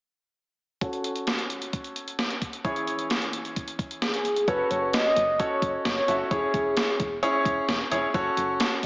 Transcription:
0.81 C#4 F#4 A4 C#5, kick, closed hi-hat
0.93 closed hi-hat
1.04 closed hi-hat
1.16 closed hi-hat
1.27 snare, closed hi-hat
1.39 closed hi-hat
1.50 closed hi-hat
1.62 closed hi-hat
1.73 kick, closed hi-hat
1.84 closed hi-hat
1.96 closed hi-hat
2.08 closed hi-hat
2.19 snare, closed hi-hat
2.30 closed hi-hat
2.42 kick, closed hi-hat
2.53 closed hi-hat
2.65 E3 C#4 E4 G#4 C#5, kick, closed hi-hat
2.76 closed hi-hat
2.87 closed hi-hat
2.99 closed hi-hat
3.10 snare, closed hi-hat
3.22 closed hi-hat
3.33 closed hi-hat
3.45 closed hi-hat
3.56 kick, closed hi-hat
3.68 closed hi-hat
3.79 kick, closed hi-hat
3.91 closed hi-hat
4.02 G#4, snare, closed hi-hat
4.14 closed hi-hat
4.25 closed hi-hat
4.36 closed hi-hat
4.48 F#1 C#4 F#4 A4 B4 C#5, kick, closed hi-hat
4.71 F#1 C#5, closed hi-hat
4.93 D#5, snare, closed hi-hat
5.16 F#1, closed hi-hat
5.39 C#4 F#4 A4 C#5, kick, closed hi-hat
5.62 F#1, kick, closed hi-hat
5.85 F#1 C#5, snare, closed hi-hat
6.08 F#1 C#4 F#4 A4 E5, closed hi-hat
6.31 E1 C#4 E4 G#4 C#5, kick, closed hi-hat
6.54 E1, kick, closed hi-hat
6.77 snare, closed hi-hat
7.00 E1, kick, closed hi-hat
7.23 C#4 E4 G#4 C#5, closed hi-hat
7.45 E1, kick, closed hi-hat
7.69 E1, snare, closed hi-hat
7.91 E1 C#4 E4 G#4 C#5, closed hi-hat
8.14 F#1 C#4 F#4 A4 C#5, kick, closed hi-hat
8.37 F#1, closed hi-hat
8.60 snare, closed hi-hat

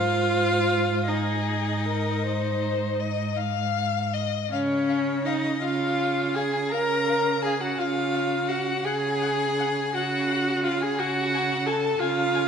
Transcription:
Already playing: G#2 F4 C5 F5
1.07 D#4 G#4 D#5
1.85 A#4
2.23 C5
2.99 D#5
3.37 F5
4.14 D#5
4.51 C#3 C#4 C#5 F5
4.89 F5
5.25 D#4 D#5 F5
5.62 C#3 F4 F5
5.99 F5
6.35 G#4 F5 G#5
6.71 C#3 A#4 F5 A#5
7.09 F5
7.42 G#4 F5 G#5
7.61 F#4 F#5
7.78 C#3 F4 F5
8.15 F5
8.48 F#4 F5 F#5
8.85 C#3 G#4 F#5 G#5
9.22 F#5
9.59 F#5
9.94 C#3 F#4 F#5
10.31 F#5
10.64 F4 F5 F#5
10.81 G#4 G#5
10.99 C#3 F#4 F#5 G#5
11.34 G#5
11.66 A4 G#5 A5
12.00 C#3 F4 F5 G#5
12.35 G#5

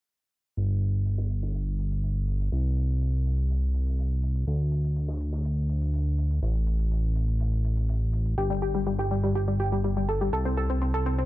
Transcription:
0.57 G1, closed hi-hat
0.81 closed hi-hat
0.94 closed hi-hat
1.06 closed hi-hat
1.18 snare
1.30 closed hi-hat
1.43 snare, closed hi-hat
1.55 closed hi-hat
1.79 closed hi-hat
1.90 closed hi-hat
1.92 closed hi-hat
2.03 closed hi-hat
2.28 closed hi-hat
2.40 closed hi-hat
2.52 C2, closed hi-hat
2.77 closed hi-hat
2.89 closed hi-hat
3.01 closed hi-hat
3.26 closed hi-hat
3.38 closed hi-hat
3.50 closed hi-hat
3.74 closed hi-hat
3.86 closed hi-hat
3.98 closed hi-hat
4.23 closed hi-hat
4.35 closed hi-hat
4.47 D2, closed hi-hat
4.72 closed hi-hat
4.84 closed hi-hat
4.96 closed hi-hat
5.08 snare
5.20 closed hi-hat
5.33 snare, closed hi-hat
5.45 closed hi-hat
5.69 closed hi-hat
5.82 closed hi-hat
5.94 closed hi-hat
6.18 closed hi-hat
6.31 closed hi-hat
6.43 A1, closed hi-hat
6.55 closed hi-hat
6.67 closed hi-hat
6.79 closed hi-hat
6.91 closed hi-hat
7.16 closed hi-hat
7.28 closed hi-hat
7.40 closed hi-hat
7.52 closed hi-hat
7.64 closed hi-hat
7.77 closed hi-hat
7.89 closed hi-hat
8.13 closed hi-hat
8.26 closed hi-hat
8.38 G1 G4, closed hi-hat
8.50 G3
8.62 G4, closed hi-hat
8.74 G3, closed hi-hat
8.86 G3, closed hi-hat
8.98 G4, snare
9.11 G3, closed hi-hat
9.23 G3, snare, closed hi-hat
9.34 G4, closed hi-hat
9.48 G3
9.59 G4, closed hi-hat
9.72 G3, closed hi-hat
9.84 G3, closed hi-hat
9.97 G3
10.08 A4, closed hi-hat
10.21 G3, closed hi-hat
10.32 C2 A4, closed hi-hat
10.45 C4
10.57 A4, closed hi-hat
10.70 C4, closed hi-hat
10.82 C4, closed hi-hat
10.94 A4
11.06 C4, closed hi-hat
11.18 C4, closed hi-hat

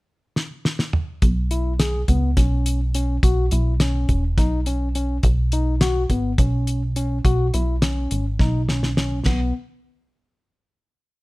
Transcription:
0.36 snare
0.65 snare
0.79 snare
0.93 mid tom
1.22 B1, kick, closed hi-hat
1.51 E4, closed hi-hat
1.80 G#4, snare, closed hi-hat
2.08 C#2 B3, kick, closed hi-hat
2.37 B1 C#4, kick, snare, closed hi-hat
2.66 closed hi-hat
2.94 C#4, closed hi-hat
3.23 B1 F#4, kick, closed hi-hat
3.51 B1 E4, closed hi-hat
3.80 C#4, snare, closed hi-hat
4.09 E1, kick, closed hi-hat
4.38 B1 D#4, kick, snare, closed hi-hat
4.66 C#4, closed hi-hat
4.95 C#4, closed hi-hat
5.23 B1, kick, closed hi-hat
5.52 D#4, closed hi-hat
5.81 F#4, snare, closed hi-hat
6.10 G#1 B3, kick, closed hi-hat
6.38 B1 C#4, kick, closed hi-hat
6.67 closed hi-hat
6.96 C#4, closed hi-hat
7.25 B1 F#4, kick, closed hi-hat
7.54 B1 E4, closed hi-hat
7.82 C#4, snare, closed hi-hat
8.11 G#1, closed hi-hat
8.39 B1 D#4, kick, snare
8.69 C#4, snare
8.83 snare
8.97 C#4, snare
9.26 B1 B3, kick, snare, ride bell

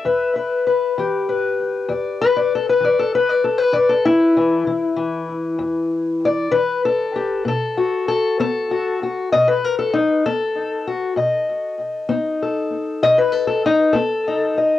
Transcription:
Already playing: E5
0.05 E2 B4
0.36 B4
0.67 B4
0.98 E3 G4
1.29 B4
1.89 E2 D5
2.21 B4
2.37 D5
2.55 A4
2.69 B4
2.80 E3
2.85 D5
2.99 A4
3.15 B4
3.29 D5
3.44 A4
3.58 B4
3.73 E2 D5
3.89 A4
4.05 E4
4.37 E3
4.67 E3
4.96 E3
5.59 E2
6.25 D5
6.51 E3 B4
6.85 A4
7.16 G4
7.45 B2 A4
7.77 F#4
8.08 A4
8.40 B3 A4
8.71 F#4
9.03 F#4
9.32 B2 D#5
9.48 B4
9.64 A#4
9.79 A4
9.94 D#4
10.26 B3 A4
10.87 F#4
11.16 B2 D#5
12.09 B3 D#4
12.43 A4
13.03 B2 D#5
13.18 B4
13.32 A4
13.47 A4
13.66 D#4
13.93 B3 A4
14.28 D#4
14.58 D#5

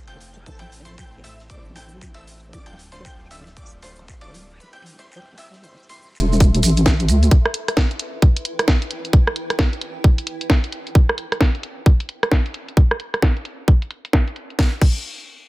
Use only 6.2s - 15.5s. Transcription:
Already playing: E1 A4 E5 C6
6.33 maracas
6.40 kick, closed hi-hat, maracas
6.55 closed hi-hat, maracas
6.63 A1, closed hi-hat, maracas
6.77 closed hi-hat, maracas
6.86 kick, snare, maracas
7.00 closed hi-hat, maracas
7.09 D2, closed hi-hat, maracas
7.23 closed hi-hat, maracas
7.31 E4, kick, closed hi-hat
7.38 B4
7.45 cross-stick
7.54 closed hi-hat
7.68 cross-stick, closed hi-hat
7.77 kick, snare
7.91 closed hi-hat
7.99 G5, closed hi-hat
8.22 kick, closed hi-hat
8.36 closed hi-hat
8.45 closed hi-hat
8.59 cross-stick, closed hi-hat
8.68 kick, snare
8.82 closed hi-hat
8.91 closed hi-hat
9.05 closed hi-hat
9.13 kick, closed hi-hat
9.27 cross-stick
9.36 closed hi-hat
9.50 cross-stick, closed hi-hat
9.59 kick, snare
9.73 closed hi-hat
9.81 closed hi-hat
10.04 kick, closed hi-hat
10.18 closed hi-hat
10.27 closed hi-hat
10.41 closed hi-hat
10.50 kick, snare
10.64 closed hi-hat
10.72 closed hi-hat
10.87 closed hi-hat
10.95 kick, closed hi-hat
11.09 cross-stick
11.18 closed hi-hat
11.32 cross-stick, closed hi-hat
11.41 kick, snare
11.55 closed hi-hat
11.63 closed hi-hat
11.86 kick, closed hi-hat
12.00 closed hi-hat
12.09 closed hi-hat
12.23 cross-stick, closed hi-hat
12.32 kick, snare
12.46 closed hi-hat
12.54 closed hi-hat
12.68 closed hi-hat
12.77 kick, closed hi-hat
12.91 cross-stick
13.00 closed hi-hat
13.14 cross-stick, closed hi-hat
13.22 kick, snare
13.37 closed hi-hat
13.45 closed hi-hat
13.68 kick, closed hi-hat
13.82 closed hi-hat
13.91 closed hi-hat
14.05 closed hi-hat
14.13 kick, snare
14.28 closed hi-hat
14.36 closed hi-hat
14.50 closed hi-hat
14.59 kick, snare
14.82 kick, crash

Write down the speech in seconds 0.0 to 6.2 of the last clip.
والصحف الفنية والمعلومات والأخبار والأصدقاء والمحبين والرحلات